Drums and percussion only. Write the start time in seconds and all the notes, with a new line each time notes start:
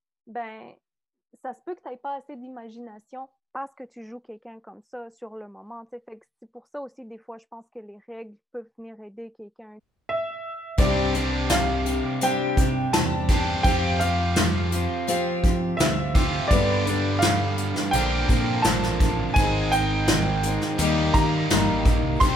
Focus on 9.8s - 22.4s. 10.78 kick, closed hi-hat
11.14 closed hi-hat
11.49 snare, closed hi-hat
11.86 closed hi-hat
12.21 closed hi-hat
12.57 kick, closed hi-hat
12.93 snare, closed hi-hat
13.29 kick, closed hi-hat
13.64 kick, closed hi-hat
14.00 closed hi-hat
14.36 snare, closed hi-hat
14.72 closed hi-hat
15.08 closed hi-hat
15.44 kick, closed hi-hat
15.80 snare, closed hi-hat
16.15 kick, closed hi-hat
16.51 kick, closed hi-hat
16.87 closed hi-hat
17.22 snare, closed hi-hat
17.58 closed hi-hat
17.76 snare
17.93 closed hi-hat
18.29 kick, closed hi-hat
18.64 snare, closed hi-hat
18.83 snare
19.00 kick, closed hi-hat
19.36 kick, closed hi-hat
19.72 closed hi-hat
20.07 snare, closed hi-hat
20.43 closed hi-hat
20.61 snare
20.78 closed hi-hat
21.14 kick, closed hi-hat
21.50 snare, closed hi-hat
21.85 kick, closed hi-hat
22.21 kick, closed hi-hat